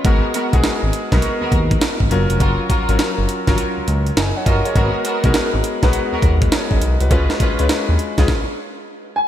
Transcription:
0.04 analog synth bass G#1, grand piano G#3 B3 F#4 A#4, string section B3 F#4 A#4, kick, closed hi-hat
0.34 string section B3 F#4 A#4, closed hi-hat
0.53 analog synth bass B1, grand piano G#3 B3 F#4 G#4, kick, closed hi-hat
0.64 snare, closed hi-hat
0.83 analog synth bass G#1
0.93 closed hi-hat
1.12 analog synth bass B1, grand piano G#3 B3 F#4 A#4, string section B3 F#4 A#4, kick, snare, closed hi-hat
1.22 closed hi-hat
1.41 analog synth bass D#2, string section B3 F#4 A#4
1.52 analog synth bass D#2, kick, closed hi-hat
1.71 kick, closed hi-hat
1.81 snare, closed hi-hat
2.00 analog synth bass G#1, kick
2.11 analog synth bass F#1, grand piano F#3 C#4 F4 A#4, closed hi-hat
2.30 analog synth bass F1, closed hi-hat
2.40 analog synth bass F#1, string section F4 F#4 A#4, kick, closed hi-hat
2.69 string section F4 F#4 A#4, kick, closed hi-hat
2.89 analog synth bass G#1, grand piano F#3 C#4 F4 A#4, closed hi-hat
2.99 snare, closed hi-hat
3.18 analog synth bass F#1
3.29 closed hi-hat
3.47 analog synth bass G#1, grand piano F#3 C#4 F4 A#4, string section F4 F#4 A#4, kick, snare, closed hi-hat
3.58 closed hi-hat
3.77 analog synth bass C#2
3.87 analog synth bass C#2, closed hi-hat
4.07 closed hi-hat
4.17 analog synth bass F#1, grand piano D#5 G#5, snare, closed hi-hat
4.36 grand piano C#5 F#5
4.46 analog synth bass G1, string section F4 F#4 A#4, grand piano A#4 D#5, kick, closed hi-hat
4.65 grand piano G#4 C#5, closed hi-hat
4.75 analog synth bass G#1, grand piano G#3 B3 F#4 A#4, string section B3 F#4 A#4, kick, closed hi-hat
5.05 string section B3 F#4 A#4, closed hi-hat
5.24 analog synth bass B1, grand piano G#3 B3 F#4 A#4, kick, closed hi-hat
5.34 snare, closed hi-hat
5.54 analog synth bass G#1
5.64 closed hi-hat
5.82 analog synth bass B1, grand piano G#3 B3 F#4 B4, string section B3 F#4 A#4, kick, snare, closed hi-hat
5.93 closed hi-hat
6.12 analog synth bass D#2, string section B3 F#4 A#4
6.22 analog synth bass D#2, kick, closed hi-hat
6.42 kick, closed hi-hat
6.52 grand piano G#4 C#5, snare, closed hi-hat
6.71 analog synth bass G#1, grand piano A#4 D#5, kick
6.82 analog synth bass B1, closed hi-hat
7.00 analog synth bass C2, grand piano F#4 B4, closed hi-hat
7.10 analog synth bass C#2, grand piano G#3 C#4 F4 B4, string section C#4 F4 B4, kick, closed hi-hat
7.30 snare
7.40 string section C#4 F4 B4, kick, closed hi-hat
7.59 analog synth bass C#2, grand piano G#3 C#4 F4 B4, closed hi-hat
7.69 snare, closed hi-hat
7.89 analog synth bass D#2
7.99 closed hi-hat
8.18 analog synth bass C#2, grand piano G#3 C#4 F4 G#4, string section C#4 F4 B4, kick, snare, closed hi-hat
8.28 kick, snare
9.16 grand piano G#5

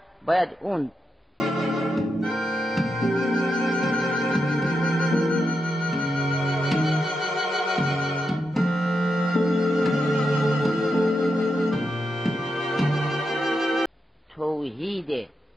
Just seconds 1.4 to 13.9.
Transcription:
Already playing: upright bass C#3, saxophone section D#3 A3 C#4 F4, tine electric piano F3 A3 C#4 D#4 G#4
1.97 upright bass A2
2.23 saxophone section D3 A#4 C5 G5
2.77 upright bass A#2
3.01 tine electric piano F3 A#3 C4 D4 G4
3.83 upright bass C3
4.35 upright bass D3
4.62 upright bass E3
5.11 tine electric piano F#3 A#3 C#4 E4 A#4
5.39 saxophone section F#3 G#3 F#4
5.93 upright bass C#3
6.71 upright bass D#3
7.78 upright bass C#3
8.29 upright bass D#3
8.56 saxophone section D3 A3 C4 F5, upright bass F3
9.34 tine electric piano F3 A3 C4 D4 A4
9.86 upright bass D3
10.65 upright bass E3
10.92 tine electric piano F3 A3 C4 D4 A4
11.71 upright bass A#2, saxophone section F3 A#3 D4 G4
12.25 upright bass C3
12.79 upright bass D3
13.30 saxophone section E3 C4

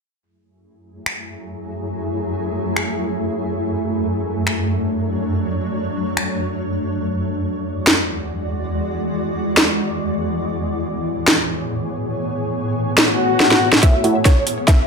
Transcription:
0.21 ambient pad F#2 F#3 A3 E4 G#4
1.06 finger snap
2.76 finger snap
3.61 ambient pad F#3 D4 C#5
4.47 finger snap
6.17 finger snap
6.81 ambient pad E2 E3 G#3 F#4 D5
7.87 finger snap, snare
9.57 finger snap, snare
10.42 ambient pad A2 B3 G#4 C#5
11.28 finger snap, snare
12.98 finger snap, snare, swell
13.40 snare
13.51 snare
13.73 snare
13.83 ambient pad F#2 F#3 A3 G#4 E5, supersaw synth A3 E4 F#4 C#5 F#5, synth pluck E5, kick, snare, closed hi-hat, riser
14.04 supersaw synth A3 E4 F#4 C#5 F#5, closed hi-hat
14.25 synth pluck C#5, kick, snare, closed hi-hat
14.47 closed hi-hat
14.68 synth pluck E5, kick, snare, closed hi-hat

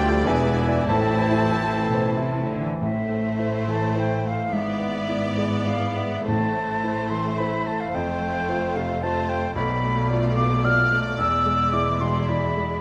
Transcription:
Already playing: grand piano D2 D4 C5 E5 G5, cello section D2, double bass section D2, tuba D2, trombone section F3 D4, french horn section G3, viola section A3 F4, clarinet D5, violin section D5 G5, flute G5
0.00 grand piano G4
0.07 grand piano F4 A4
0.25 double bass section E1, tuba E1, cello section E2, grand piano E2 G#4 E5 G#5, viola section E3 E4, trombone section E3 D4, french horn section G#3, clarinet B4, violin section G#5, flute G#5
0.47 grand piano B3
0.68 grand piano E4 D5
0.86 double bass section A1, tuba A1, cello section A2, grand piano A2 A5, trombone section E3 C4, french horn section A3, clarinet C5, violin section C5 A5, flute A5
0.90 grand piano A4 E5
1.10 grand piano A3
1.31 grand piano E4
1.52 cello section A2, grand piano C5
1.74 grand piano A4
1.86 cello section B2
1.95 grand piano C5
2.17 cello section C3, grand piano E4
2.39 grand piano A3
2.50 cello section D3
2.61 grand piano E3
2.81 double bass section A1, grand piano A2, cello section A2, timpani A2, viola section A3, violin section E4 C5, flute E5
3.09 grand piano A3
3.39 grand piano E4 C5
3.67 grand piano E3, flute A5
3.96 grand piano E4 C5, flute G5
4.25 grand piano A3, flute F5
4.53 double bass section G#1, grand piano G#2, cello section G#2, viola section B3, violin section E4 D5, flute E5
4.79 grand piano B3
5.08 grand piano E4 D5
5.37 grand piano G#3, flute D5
5.66 grand piano E4 D5, flute F5
5.97 grand piano B3, flute E5
6.26 double bass section A1, timpani A2, cello section A2, grand piano A2, viola section A3, violin section E4 C5, flute A5
6.56 grand piano A3
6.83 grand piano E4 C5
7.10 grand piano E3, flute C6
7.38 grand piano E4 C5, flute B5
7.67 grand piano A3, flute A5
7.80 flute F5
7.94 double bass section F1, grand piano F2, cello section F2, viola section A3, violin section F4 C5, flute G5
8.22 grand piano A3
8.49 grand piano F4 C5
8.76 grand piano C3, flute F5
9.02 viola section A3, violin section F4 C5, grand piano F4 C5, flute A5
9.29 grand piano A3, flute G5
9.56 grand piano B1, double bass section B1, cello section B2, viola section A3, violin section F4 D5, flute B5
9.83 grand piano A3
10.10 grand piano F4 D5
10.37 grand piano B2, flute D6
10.64 grand piano F4 D5, flute F6
10.91 grand piano A3
11.19 double bass section E1, grand piano E2, cello section E2, viola section G#3, violin section E4, flute E6
11.45 grand piano G#3
11.72 grand piano E4 D5, flute D6
12.01 grand piano B2, flute C6
12.29 grand piano E4 D5, flute B5
12.56 grand piano G#3

